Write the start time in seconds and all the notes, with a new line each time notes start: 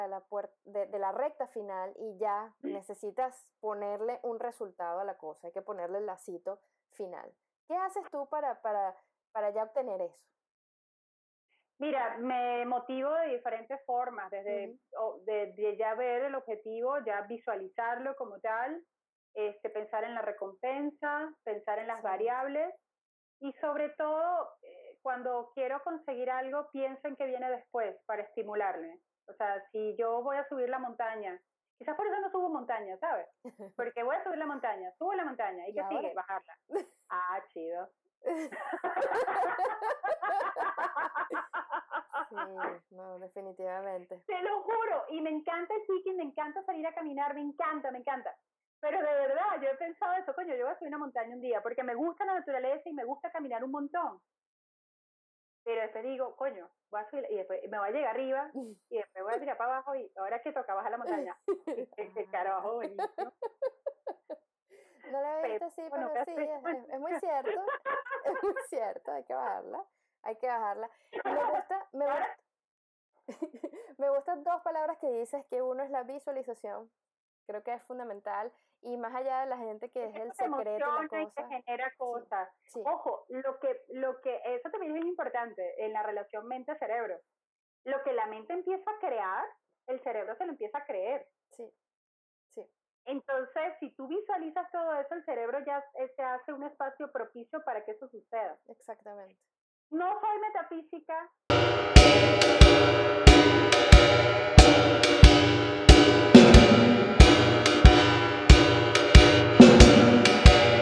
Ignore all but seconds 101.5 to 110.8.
101.96 kick, hi-hat pedal, ride
102.42 ride
102.61 kick, ride
103.27 kick, hi-hat pedal, ride
103.72 ride
103.92 kick, ride
104.58 kick, hi-hat pedal, ride
105.04 ride
105.23 kick, ride
105.89 kick, hi-hat pedal, ride
106.34 snare, ride
106.54 kick, ride
107.19 kick, hi-hat pedal, ride
107.66 ride
107.85 kick, ride
108.49 kick, hi-hat pedal, ride
108.95 ride
109.15 kick, ride
109.60 snare
109.80 kick, hi-hat pedal, ride
110.25 ride
110.45 kick, ride